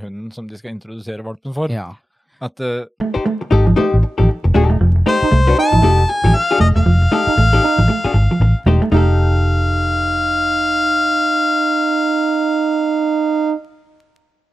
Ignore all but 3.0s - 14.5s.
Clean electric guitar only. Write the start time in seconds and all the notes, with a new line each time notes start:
3.01 A3
3.26 A3
3.42 muted clean electric guitar stroke
3.67 F3
3.78 A3
3.93 muted clean electric guitar stroke
4.19 F3
4.29 muted clean electric guitar stroke
4.55 A3
4.70 A3
4.81 F3
4.96 muted clean electric guitar stroke
5.06 A3
5.31 A3
5.47 muted clean electric guitar stroke
5.72 F3
5.82 A3
5.98 muted clean electric guitar stroke
6.24 F3
6.34 muted clean electric guitar stroke
6.60 A3
6.76 A3
6.86 F3
7.02 muted clean electric guitar stroke
7.12 A3
7.38 A3
7.53 muted clean electric guitar stroke
7.78 F3
7.88 A3
8.04 muted clean electric guitar stroke
8.31 F3
8.41 muted clean electric guitar stroke
8.66 A3
8.82 A3
8.92 A3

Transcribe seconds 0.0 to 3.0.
hunden som de skal introdusere valpen for. Ja. At uh,